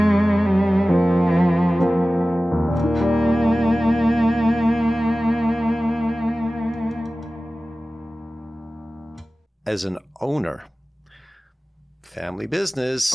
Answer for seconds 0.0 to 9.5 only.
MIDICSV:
0, 0, Header, 1, 3, 480
1, 0, Start_track
1, 0, Key_signature, -3, "major"
1, 0, Tempo, 900901
1, 959, Tempo, 949367
1, 1439, Time_signature, 4, 2, 24, 8
1, 1439, Tempo, 969305
1, 4763, End_track
2, 0, Start_track
2, 0, Title_t, "Cello"
2, 0, Program_c, 0, 42
2, 0, Note_on_c, 0, 56, 74
2, 243, Note_on_c, 0, 55, 65
2, 251, Note_off_c, 0, 56, 0
2, 478, Note_on_c, 0, 53, 64
2, 486, Note_off_c, 0, 55, 0
2, 1200, Note_off_c, 0, 53, 0
2, 1447, Note_on_c, 0, 58, 61
2, 3516, Note_off_c, 0, 58, 0
2, 4763, End_track
3, 0, Start_track
3, 0, Title_t, "Grand piano"
3, 0, Program_c, 1, 0
3, 0, Control_c, 1, 64, 127
3, 0, Note_on_c, 1, 41, 48
3, 473, Note_on_c, 1, 53, 34
3, 474, Note_on_c, 1, 58, 31
3, 476, Note_on_c, 1, 60, 35
3, 945, Note_off_c, 1, 53, 0
3, 946, Note_off_c, 1, 58, 0
3, 947, Note_off_c, 1, 60, 0
3, 958, Note_on_c, 1, 53, 32
3, 961, Note_on_c, 1, 58, 30
3, 965, Note_on_c, 1, 60, 35
3, 1321, Note_on_c, 1, 39, 34
3, 1403, Note_on_c, 1, 46, 32
3, 1422, Note_off_c, 1, 41, 0
3, 1425, Note_off_c, 1, 53, 0
3, 1426, Note_off_c, 1, 58, 0
3, 1428, Note_off_c, 1, 60, 0
3, 1445, Control_c, 1, 64, 0
3, 1483, Note_on_c, 1, 51, 33
3, 1528, Control_c, 1, 64, 127
3, 1564, Note_on_c, 1, 55, 39
3, 3393, Note_off_c, 1, 39, 0
3, 3473, Note_off_c, 1, 46, 0
3, 3552, Note_off_c, 1, 51, 0
3, 3634, Note_off_c, 1, 55, 0
3, 4606, Control_c, 1, 64, 0
3, 4763, End_track
0, 0, End_of_file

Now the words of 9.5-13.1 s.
as an owner. Family business.